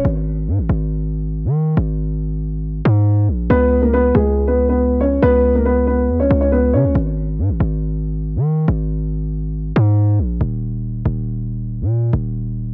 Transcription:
0.05 0.49 G#1 loud
0.48 0.60 G#2 loud
0.59 0.69 G#1 loud
0.69 1.47 G#1 loud
1.45 1.76 D#3 loud
1.77 2.81 G#1 loud
2.85 3.30 G#2 loud
3.28 3.49 A#1 loud
3.50 4.12 C#2 loud
3.50 3.81 B3 medium
3.50 3.80 B4 loud
3.82 3.92 A#3 medium
3.82 3.92 A#4 medium
3.93 4.13 B3 medium
3.93 4.12 B4 medium
4.15 5.19 C#2 loud
4.15 4.46 G#3 medium
4.15 4.45 G#4 medium
4.48 4.67 B3 medium
4.48 4.66 B4 medium
4.69 5.00 B3 medium
4.69 4.99 B4 medium
5.01 5.20 C#4 medium
5.01 5.20 C#5 medium
5.23 6.11 C#2 loud
5.23 5.54 B3 medium
5.23 5.53 B4 loud
5.55 5.65 A#3 medium
5.55 5.65 A#4 medium
5.65 5.85 B3 medium
5.65 5.85 B4 medium
5.87 6.18 B3 medium
5.87 6.18 B4 medium
6.09 6.21 E2 medium
6.20 6.30 C#2 loud
6.20 6.39 C#4 medium
6.20 6.39 C#5 medium
6.31 6.75 C#2 loud
6.41 6.51 C#4 medium
6.41 6.51 C#5 medium
6.52 6.72 B3 medium
6.52 6.71 B4 medium
6.74 6.86 C#3 loud
6.74 6.93 C#4 medium
6.74 6.93 C#5 medium
6.85 6.95 C#2 loud
6.95 7.40 G#1 loud
7.39 7.51 G#2 loud
7.49 7.60 G#1 loud
7.60 8.37 G#1 loud
8.36 8.66 D#3 loud
8.68 9.72 G#1 loud
9.76 10.21 G#2 loud
10.19 10.40 A#1 loud
10.41 11.03 D#1 loud
11.05 11.82 D#1 loud
11.81 12.12 A#2 loud
12.13 12.74 D#1 loud

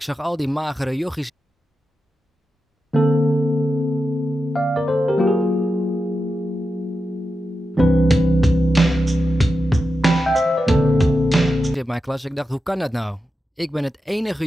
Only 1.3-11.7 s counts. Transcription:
2.93 5.16 D3 medium
2.93 5.16 A#3 medium
2.93 5.16 C4 soft
2.93 4.53 A4 medium
4.55 4.75 D5 soft
4.55 4.76 F5 medium
4.76 4.87 A#4 soft
4.76 4.87 D5 medium
4.88 5.09 A4 soft
4.88 5.08 C5 medium
5.08 5.19 G4 medium
5.08 5.39 A#4 medium
5.18 7.73 F#3 medium
5.18 7.74 A#3 medium
5.18 7.74 F4 medium
5.18 5.29 G4 medium
5.27 7.78 G#4 medium
7.77 10.33 C2 medium
7.77 10.32 E3 medium
7.77 10.32 C4 medium
7.77 10.33 D4 medium
7.77 10.01 B4 medium
8.11 kick loud
8.11 closed hi-hat medium
8.43 kick medium
8.43 closed hi-hat soft
8.43 shaker soft
8.75 snare medium
8.75 closed hi-hat medium
9.07 shaker soft
9.41 kick medium
9.41 closed hi-hat medium
9.72 kick medium
9.72 shaker soft
10.04 10.25 G5 soft
10.04 10.24 B5 soft
10.04 snare loud
10.04 closed hi-hat medium
10.26 10.34 E5 medium
10.26 10.36 G5 medium
10.35 10.56 C5 medium
10.35 10.56 E5 medium
10.35 shaker medium
10.58 10.89 B4 soft
10.58 10.88 D5 medium
10.67 11.75 A#1 medium
10.67 10.76 C#3 medium
10.67 11.75 A#3 medium
10.67 11.75 C4 medium
10.67 11.75 A4 medium
10.67 kick medium
10.67 closed hi-hat medium
10.74 11.75 D3 medium
11.01 kick medium
11.01 closed hi-hat soft
11.01 shaker soft
11.32 snare medium
11.32 closed hi-hat medium
11.64 shaker soft

